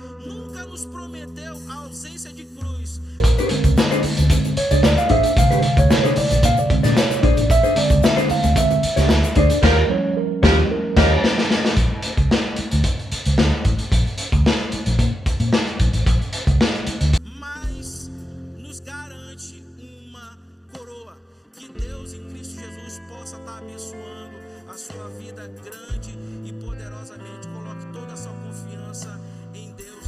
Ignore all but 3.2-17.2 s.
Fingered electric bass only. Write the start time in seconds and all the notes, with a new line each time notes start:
3.24 A#1
3.64 C#2
4.04 muted fingered electric bass stroke
4.19 D2
4.57 muted fingered electric bass stroke
4.71 C#2
4.84 D2
5.10 A1
5.37 A#1
5.77 D2
6.17 muted fingered electric bass stroke
6.31 A#1
6.43 A#2
6.70 muted fingered electric bass stroke
6.84 A#2
7.23 A#1
7.38 A1
7.50 A#1
7.90 C#2
8.30 muted fingered electric bass stroke
8.44 D2
8.83 muted fingered electric bass stroke
8.97 C#2
9.10 D2
9.36 D2
9.63 D#2
10.43 D#2
10.97 D#2
11.77 A#1
12.18 C#2
12.59 muted fingered electric bass stroke
12.73 D2
13.12 muted fingered electric bass stroke
13.26 C#2
13.38 D2
13.65 A1
13.92 A#1
14.33 D2
14.73 muted fingered electric bass stroke
14.87 A#1
14.99 A#2
15.26 muted fingered electric bass stroke
15.40 A#2
15.80 A#1
15.93 A1
16.07 A#1
16.47 C#2
16.87 muted fingered electric bass stroke
17.01 D2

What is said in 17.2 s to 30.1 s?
mas nos garante uma coroa. Que Deus em Cristo Jesus possa estar abençoando a sua vida grande e poderosamente. Coloque toda a sua confiança em Deus.